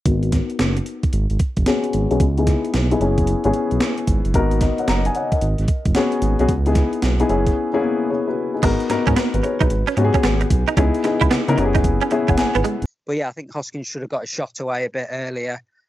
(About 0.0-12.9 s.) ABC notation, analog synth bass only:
X:1
M:4/4
L:1/16
Q:"Swing 16ths" 1/4=112
K:G#m
V:1 name="Analog synth bass" clef=bass
G,,,3 z F,,,2 z2 G,,, G,,, z F,,, z2 G,,, B,,, | C,,3 z B,,,2 F,,,3 G,,, z B,,, z2 G,,, F,,, | G,,,3 z F,,,2 z2 G,,, G,,, z F,,, z2 G,,, B,,, | C,,3 z B,,,2 F,,,2 z8 |
G,,, z G,, G,, z G,,, z B,,, G,,, z G,, z G,,,2 B,,, z | C,, z2 C,, C, C, F,,,4 z F,,, G,,, G,,, z F,,, |]